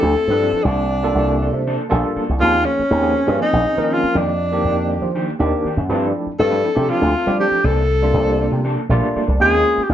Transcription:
Already playing: F3 C4 D4 E4 G4 A4
0.02 D2
0.16 C4 E4 A4
0.28 G2 F3 C4 D4 E4 B4
0.41 F3 C4 E4 A4
0.52 muted slap bass stroke
0.64 C2 F3 A#3 D4 A4
1.03 G3 A#3 D4 F4 A4
1.15 C2 F3 A#3 D4 A4
1.42 A#3 D4 A4
1.52 C3
1.67 F3 A#3 D4 A4
1.89 A#1 G3 A#3 D4 F4 A4
2.16 F3 A#3 D4 A4, muted slap bass stroke
2.29 C2
2.39 D#2 F3 A#3 C4 C#4 F4 G#4
2.65 C#4
2.79 muted slap bass stroke
2.90 D#2 F3 C4 C#4 G#4
3.01 F3 A#3 C4 C#4 G#4
3.15 C4 C#4 G#4
3.27 G2 F3 A#3 C4 C#4 G#4
3.40 F3 C4 C#4 D#4 G#4
3.53 A#1
3.64 C4 C#4 G#4
3.76 D#3 F3 A#3 C4 C#4 A#4
3.90 F3 C4 C#4 F4 G#4
4.03 muted slap bass stroke
4.15 F2 D#3 A#3 D4 G4
4.51 D#3 A#3 C4 D4 G4
4.64 F2 D#3 A#3 D4 G4
4.90 A#3 D4 G4
5.02 F3
5.15 D#3 A#3 D4 G4
5.39 D#2 D#3 A#3 C4 D4 G4
5.65 D#3 A#3 D4 G4, muted slap bass stroke
5.77 F#2
5.89 G2 F3 A3 C4 D4 E4 A4
6.27 muted slap bass stroke
6.39 G2 F3 C4 E4 A4
6.50 F3 A3 C4 D4 E4
6.65 C4 E4 A4
6.75 C3 F3 A3 C4 D4 G4
6.89 F3 C4 E4 F4 A4
7.02 D2
7.14 C4 E4 A4
7.26 F3 G3 A3 C4 D4 G4
7.39 F3 C4 E4 G4 A4
7.51 muted slap bass stroke
7.64 C2 F3 A#3 D4 A4
8.02 G3 A3 A#3 D4 F4
8.14 C2 F3 A#3 D4 A4
8.40 A#3 D4 A4
8.52 C3
8.64 F3 A#3 D4 A4
8.89 A#1 G3 A3 A#3 D4 F4 A4 D5
9.16 F3 A#3 D4 A4, muted slap bass stroke
9.28 C2
9.40 D#2 F3 G#3 A#3 C4 C#4 F4 G#4
9.78 muted slap bass stroke
9.83 G4
9.89 D#2

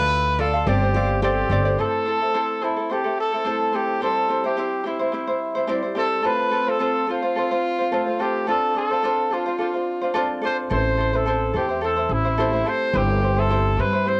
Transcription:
Already playing: D2 A3 F4 A4 B4 D5 F5
0.00 E5
0.38 F4 A4 D5 F5
0.53 F4 A4 F5
0.66 G1 C4 G4 C5 D5
0.82 C4 C5 D5
0.94 C4 G4 C5 D5 F5
1.22 C4 G4 A4 C5 D5
1.50 G1 C4 G4 C5 D5
1.65 C4 C5 D5
1.77 A3 C4 E4 A4 C5
2.06 C4 E4 A4 C5
2.20 C4 E4 A4
2.34 C4 E4 A4 C5
2.61 C4 E4 A4 C5
2.77 C4 E4 A4
2.90 C4 E4 G4 A4 C5
3.04 C4 E4 A4
3.20 A4
3.32 C4 E4 A4
3.45 A3 C4 E4 A4 C5
3.73 C4 E4 G4 A4 C5
4.01 G3 C4 E4 G4 A4 C5
4.28 C4 E4 G4 C5
4.44 C4 E4 G4 C5
4.57 C4 E4 G4 C5
4.84 C4 E4 G4 C5
4.99 C4 E4 C5
5.12 C4 E4 G4 C5
5.27 C4 E4 C5
5.55 C4 E4 C5
5.67 G3 C4 E4 G4 C5 D5
5.82 C4 E4 C5
5.95 C4 E4 G4 A4 C5
6.22 A3 C4 F4 A4 B4 C5
6.51 C4 F4 A4 C5
6.67 C4 F4 A4 C5
6.79 C4 F4 A4 C5
7.07 C4 F4 A4 C5
7.22 C4 F4 C5
7.36 C4 F4 A4 C5
7.51 C4 F4 C5
7.79 C4 F4 C5
7.91 A3 C4 F4 A4 C5
8.06 C4 F4 C5
8.19 C4 F4 G4 A4 C5
8.47 C4 D4 F4 A4 C5 D5
8.75 D4 F4 A4 C5
8.91 D4 F4 C5
9.03 D4 F4 A4 C5
9.31 D4 F4 A4 C5
9.46 D4 F4 C5
9.59 D4 F4 A4 C5
9.74 D4 C5
10.02 D4 F4 C5
10.14 C4 D4 F4 A4 C5 D5
10.42 D4 F4 A4 C5
10.70 A1 A3 C4 E4 A4 B4 C5
10.79 C5
10.97 C4 E4 A4 C5
11.13 C4 E4 A4 C5
11.26 C4 E4 A4 C5
11.53 E2 C4 E4 G4 A4 C5
11.69 C4 E4 C5
11.81 C4 E4 A4 C5
11.96 C4 E4 C5
12.09 A1 E4
12.25 C4 E4 C5
12.38 A3 C4 E4 G4 A4 C5
12.53 C4 E4 C5
12.65 C4 E4 A4 C5
12.93 G1 G3 C4 E4 G4 C5
13.22 C4 E4 G4 C5
13.37 C4 E4 A4 C5
13.50 C4 E4 G4 C5
13.77 G2 C4 E4 G4 B4 C5
13.93 C4 E4 C5
14.05 C4 E4 G4 C5

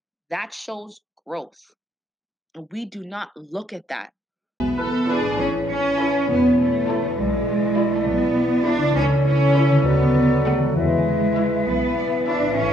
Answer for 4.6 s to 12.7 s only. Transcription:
Already playing: B1 B2 E3 G#3 B3 G#4 E5
4.78 E3 A4 B4
5.08 E3 B3 D4 E4 G#4 B4
5.21 A2
5.26 A3
5.30 C#4
5.35 A1 E3 C#5
5.39 C#4 E4
5.69 C#4
5.98 E4 A4
6.29 E1 B3
6.59 A3
6.88 E4 A4
7.00 B2
7.05 D4
7.09 E4
7.14 B4
7.18 B1 G#3 D5
7.77 E4 D5
7.94 A3
8.07 B1 B3
8.66 D4 E4 D5
8.78 C#3
8.82 C#4
8.87 E4
8.92 C#2 C#4 A4 C#5
8.96 E3 A4
9.25 C#4
9.55 E4 A4 C#5
9.68 D3
9.72 A3
9.77 F#4
9.81 D2 F#3 B4 D5
9.86 B3
10.44 A3 A4 B4 F#5
10.58 E3
10.63 G#3
10.67 E4
10.72 B4
10.76 E2 E3 G#3 B4 E5
11.35 E4 B4 E5
11.67 B1 B3 B4
11.97 D5
12.27 D4 E4 C#5 E5
12.40 A2
12.44 A3
12.49 E4
12.53 C#5
12.57 A1 C#4 A4

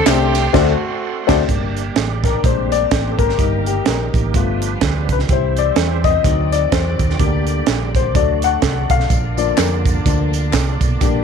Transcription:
Already playing: D3 A4 D5 G5 C6
0.06 C2 A3 C4 D4 G4 C5, snare, clap, ride bell, tambourine
0.34 snare, ride bell, tambourine
0.53 D2 D3 A3 C4 D4 F#4 C5 D5 F#5, kick, snare, crash
1.27 D2 A3 C4 D4 F#4 D5, kick, snare, crash
1.48 G1 G3 A#3 D4 G4 D5, kick, closed hi-hat
1.77 closed hi-hat
1.96 A1, snare, closed hi-hat
2.24 A#4, kick, snare, closed hi-hat
2.43 A#1 G3 G#3 A#3 C4 D4 G4 C5, kick, closed hi-hat
2.72 D5, closed hi-hat
2.91 A1, kick, snare, closed hi-hat
3.11 A4
3.18 G#1 A#4, kick, closed hi-hat
3.29 snare
3.38 G1 D#3 G3 A#3 D#4 A#4, kick, closed hi-hat
3.66 G4, closed hi-hat
3.86 A#1 A#4, snare, closed hi-hat
4.14 A1, kick, closed hi-hat
4.34 G1 F3 A3 B3 D4 F4 B4, kick, closed hi-hat
4.62 closed hi-hat
4.81 D2, kick, snare, closed hi-hat
5.09 C#2 B4, kick, closed hi-hat
5.19 snare
5.29 C2 E3 G3 C4 E4 G4 C5, kick, closed hi-hat
5.57 D5, closed hi-hat
5.76 E2, snare, closed hi-hat
6.04 D#5, kick, closed hi-hat
6.24 D2 D#3 F#3 C4 D#4 F#4 D5, kick, closed hi-hat
6.52 D5, closed hi-hat
6.72 E2 C5, kick, snare, closed hi-hat
6.99 D#2, kick, closed hi-hat
7.10 snare
7.19 D2 D3 G3 A#3 D4 G4 D5, kick, closed hi-hat
7.47 closed hi-hat
7.67 A#1, snare, closed hi-hat
7.95 C5, kick, closed hi-hat
8.14 D2 D3 F#3 A3 D4 F#4 D5, kick, closed hi-hat
8.42 F#5, closed hi-hat
8.62 C2, kick, snare, closed hi-hat
8.90 B1 F5, kick, closed hi-hat
9.00 snare
9.10 A#1 F3 A#3 F4, kick, closed hi-hat, tambourine
9.37 F3 A#3 D4 D5, closed hi-hat, tambourine
9.57 F2 A#4, snare, clap, closed hi-hat, tambourine
9.85 kick, closed hi-hat, tambourine
10.06 D2 F3 A#3 D4, kick, closed hi-hat, tambourine
10.33 closed hi-hat, tambourine
10.53 C2, kick, snare, clap, closed hi-hat, tambourine
10.81 B1, kick, closed hi-hat, tambourine
11.00 A#1 G3 A#3 D4 G4, kick, closed hi-hat, tambourine

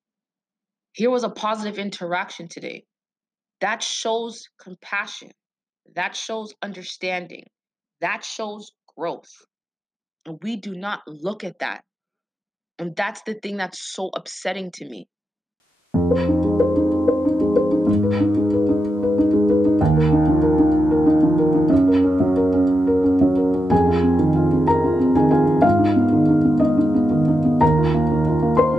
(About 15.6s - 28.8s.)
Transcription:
15.94 F2
16.11 C5
16.28 D#4
16.44 G#3
16.60 C5
16.76 D#4
17.08 C5
17.25 D#4
17.40 G#3
17.56 C5
17.71 D#4
17.87 G#2
18.03 B4
18.20 D#4
18.37 G#3
18.53 B4
18.69 D#4
19.03 B4
19.18 D#4
19.33 G#3
19.50 B4
19.65 D#4
19.81 D#2
19.97 A#4
20.12 D#4
20.28 F3
20.42 A#4
20.59 D#4
20.91 A#4
21.06 D#4
21.23 F3
21.39 A#4
21.54 D#4
21.70 F#2
21.88 A#4
22.04 C#4
22.20 F#3
22.36 A#4
22.54 C#4
22.87 A#4
23.03 C#4
23.21 F#3
23.37 A#4
23.54 C#4
23.70 F2 G#4 G#5
23.87 F4
24.03 C4
24.19 D#3
24.35 F4
24.52 C4
24.67 A#4 A#5
24.84 F4
24.99 C4
25.15 D#3 G#4 G#5
25.31 F4 G#4 G#5
25.47 C4
25.62 G#2 F4 F5
25.79 D#4
25.96 B3
26.12 D#3
26.29 D#4
26.45 B3
26.60 D#4 D#5
26.77 D#4
26.94 B3
27.11 D#3
27.28 D#4
27.45 B3
27.61 D#2 A#4 A#5
27.77 F4
27.94 A#3
28.11 D#3
28.27 F4
28.42 A#3
28.57 C5 C6
28.74 F4

